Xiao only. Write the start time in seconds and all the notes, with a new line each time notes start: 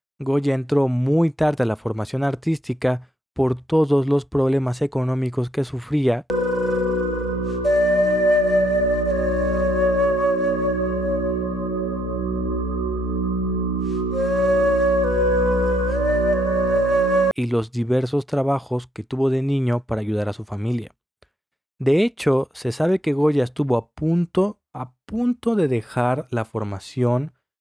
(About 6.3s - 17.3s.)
Already playing: B4
7.65 D5
9.06 D5
9.11 C#5
14.12 C#5
15.04 B4
15.97 D5
16.33 C#5